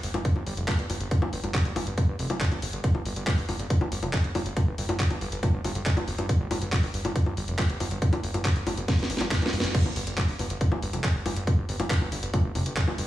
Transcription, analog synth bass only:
0.03 G1
0.14 G1
0.36 G1
0.47 G1
0.57 F1
0.79 G1
0.90 G1
1.00 G1
1.22 G1
1.33 G1
1.44 G1
1.65 G1
1.76 G1
1.87 G1
2.08 G1
2.19 F1
2.30 G1
2.52 G1
2.62 G1
2.73 G1
2.95 G1
3.06 G1
3.16 G1
3.38 G1
3.49 G1
3.59 G1
3.81 G1
3.92 G1
4.03 F1
4.24 G1
4.35 G1
4.46 G1
4.67 G1
4.78 G1
4.89 G1
5.11 G1
5.21 G1
5.32 G1
5.54 G1
5.64 G1
5.75 G1
5.97 G1
6.08 G1
6.18 G2
6.40 G1
6.51 G1
6.62 G1
6.83 G1
6.94 G1
7.05 G1
7.26 G1
7.37 G1
7.48 F1
7.70 G1
7.80 G1
7.91 G1
8.13 G1
8.24 G1
8.34 G1
8.56 G1
8.67 G1
8.77 G1
8.99 G1
9.10 G1
9.21 G1
9.42 G1
9.53 G1
9.64 G1
9.85 G1
9.96 G1
10.07 G1
10.29 G1
10.39 G1
10.50 G1
10.72 G1
10.83 G1
10.93 F1
11.15 G1
11.26 G1
11.36 G1
11.58 G1
11.69 G1
11.80 G1
12.01 G1
12.12 G1
12.23 G1
12.44 G1
12.55 F1
12.66 G1
12.88 G1
12.98 G1

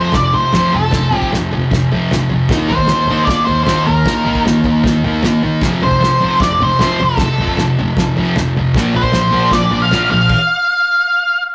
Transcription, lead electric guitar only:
Already playing: C5
0.15 D5
0.34 C5
0.55 C5
0.74 A4
1.16 G4
2.69 C5
3.25 D5
3.45 C5
3.63 C5
3.84 A#4
5.83 C5
6.41 D5
6.63 C5
6.81 C5
7.03 A4
8.97 C5
9.53 D5
9.82 F5
10.11 F5

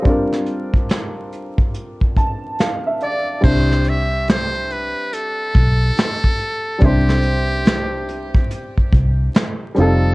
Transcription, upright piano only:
Already playing: A4 C5
0.02 G3 C4 D4
0.07 F4 A#4
2.17 A5
2.60 F5
2.86 E5
3.02 D5
3.41 G3 C4 D4
3.45 E4 G4
6.79 G3 C4 D4
6.84 E4 C5
9.75 G3 C4 D#4
9.80 F4 A4

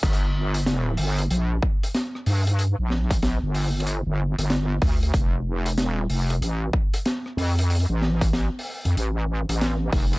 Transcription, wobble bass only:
0.03 G1
0.99 G1
1.30 A#1
2.27 G2
2.79 A#1
3.43 G1
4.06 G1
4.38 G1
4.82 D2
5.14 F1
5.80 E1
6.10 F1
6.41 A1
7.37 F2
7.89 A1
8.85 F2
8.96 A1
9.49 A1
9.93 F1

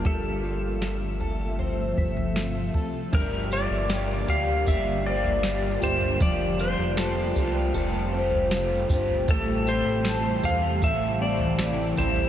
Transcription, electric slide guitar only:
0.06 A4
3.15 A#4
3.53 D5
4.30 F5
4.68 E5
5.06 D5
5.84 C5
6.22 D5
6.60 C5
7.59 A#4
9.31 A4
9.69 C5
10.45 F5
10.84 E5
11.22 D5
11.98 C5

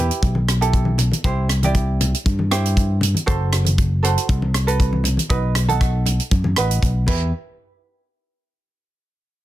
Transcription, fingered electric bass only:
0.23 B1
1.24 C2
2.26 G2
3.28 F#1
4.29 C2
5.30 B1
6.31 F#2
6.57 A1
6.83 B1
7.08 E2

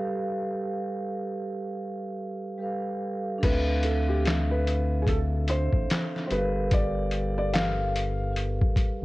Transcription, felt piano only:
3.44 B4
3.84 A4
4.09 G4
4.26 A4
4.51 B4
5.02 G#4
5.09 A4
5.50 C5
6.26 C5
6.32 B4
6.73 D5
7.38 D5
7.54 F5

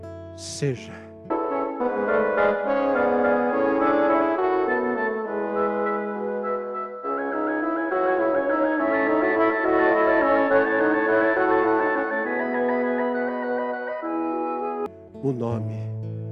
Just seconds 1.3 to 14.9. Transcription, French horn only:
1.50 C#4
1.80 B3
1.94 G#3
2.07 A3
2.37 G#3
2.65 C#4
2.95 B3
3.52 C#4
3.80 D4
4.09 E4
4.37 F#4
4.67 B3
4.97 A3
5.25 G#3
7.03 C#4
7.33 D#4
7.62 E4
7.91 F#4
8.20 E4
8.35 C#4
8.49 D#4
8.78 C#4
9.07 D#4
9.21 F#4
9.35 E4
9.64 F#4
9.93 E4
10.21 C#4
10.50 C#4
10.79 D#4
11.07 E4
11.36 F#4
11.65 E4
11.80 D#4
11.95 C#4
12.10 A3
12.25 B3
14.04 B3

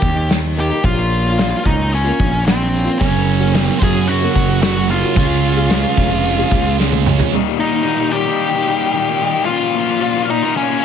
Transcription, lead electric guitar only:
Already playing: G4 G5
0.59 G4 G5
0.85 F4 F5
1.66 D#4 D#5
1.94 C#4 C#5
2.46 C4 C5
2.99 C#4 C#5
3.58 C5
3.83 G#4 G#5
4.07 F#4 F#5
4.62 F#4 F#5
4.91 F4 F5
7.60 D#4 D#5
8.12 G4 G5
9.45 F4 F5
10.30 D#4 D#5
10.56 C#4 C#5

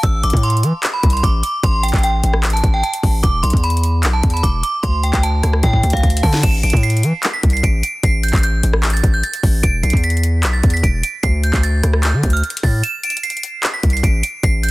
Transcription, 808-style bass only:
0.03 A1
0.23 A1
0.33 A2
0.63 E3
1.03 C2
1.23 A1
1.63 A1
1.93 A1
2.23 A1
2.64 A1
3.03 A1
3.24 E1
3.43 B1
3.53 E2
4.03 B1
4.23 E2
4.43 E1
4.83 D2
5.13 D2
5.43 D2
5.63 A2
5.84 D2
5.93 D2
6.23 D3
6.43 A1
6.63 A1
6.73 A2
7.04 E3
7.43 C2
7.63 A1
8.03 A1
8.33 A1
8.63 A1
9.04 A1
9.43 A1
9.64 E1
9.83 B1
9.93 E2
10.43 B1
10.64 E2
10.83 E1
11.23 D2
11.53 D2
11.84 D2
12.13 D3
12.24 D2
12.63 A2
13.83 C2
14.03 A1
14.43 A1

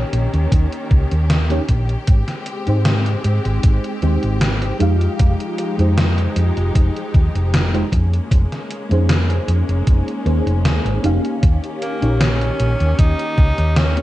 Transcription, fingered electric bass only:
0.13 A#1
0.34 D#2
0.52 D#2
0.91 C#2
1.12 D#2
1.69 A#1
2.08 G#1
2.68 G#2
3.25 G#2
3.45 G#1
3.64 G#1
4.03 D#2
4.24 G#1
4.80 F2
5.20 F1
5.79 F2
6.36 F2
6.57 F1
6.75 F1
7.14 D#2
7.35 F1
7.92 F2
8.31 F1
8.91 F2
9.48 F2
9.69 F1
9.87 F1
10.26 D#2
10.46 F1
10.65 D#2
10.85 G#1
11.04 F1
11.43 D#2
12.03 A#1
12.60 A#1
12.81 D#2
12.99 D#2
13.38 C#2
13.58 D#2

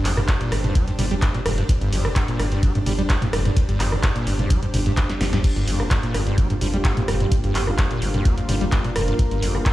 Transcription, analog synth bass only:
0.05 G1
0.52 G1
0.99 G1
1.46 F1
1.81 G1
1.93 G1
2.39 G1
2.86 G1
3.33 F1
3.69 G1
3.80 G1
4.27 G1
4.74 G1
5.21 G1
5.56 G1
5.67 G1
6.14 G1
6.61 G1
7.08 F1
7.44 G1
7.55 G1
8.02 G1
8.49 G1
8.96 F1
9.31 G1
9.43 G1

